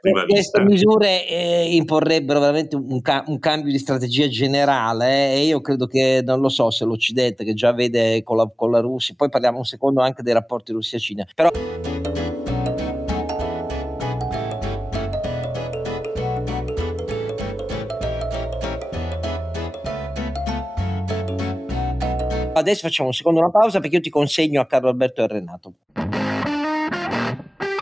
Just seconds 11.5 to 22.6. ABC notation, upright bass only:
X:1
M:3/4
L:1/8
Q:"Swing" 1/4=195
K:Bdor
V:1 name="Upright bass" clef=bass
E,,6 | B,,,2 C,,2 ^D,,2 | E,,2 C,,2 B,,,2 | A,,,2 =G,,,2 F,,,2 |
E,,,6 | B,,,4 E,,2 | A,,,2 =G,,,2 A,,,2 | ^A,,,6 |
E,,6 | C,,6 | F,,6 | B,,,6 |]